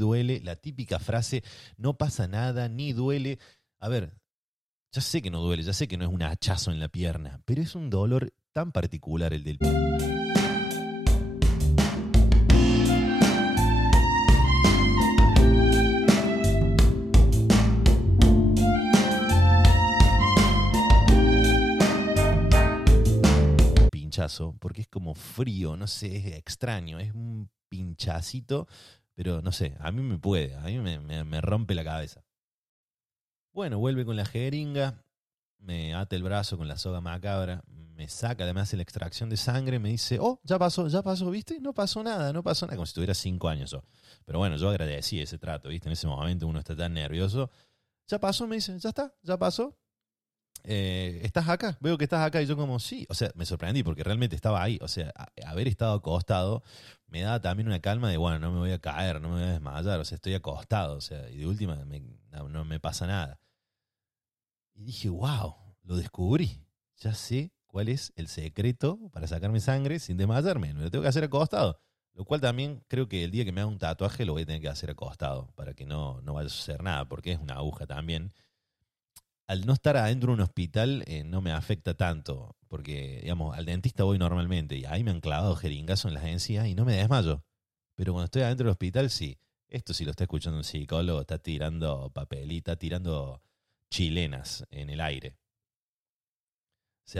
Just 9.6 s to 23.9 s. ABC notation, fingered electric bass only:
X:1
M:4/4
L:1/16
Q:1/4=84
K:Bblyd
V:1 name="Fingered electric bass" clef=bass
D,,3 z8 D,, z2 A,,,2 | B,,,3 z3 A,,,2 z2 C,,2 G,,,2 z _A,,, | A,,,3 z3 G,,,3 z A,,, A,, A,,,2 z ^F,,, | G,,,3 z3 F,,,3 z G,,, G,, G,,,2 z _A,,, |
A,,,3 z3 G,,,3 z A,,, A,, D,,2 z A,,, |]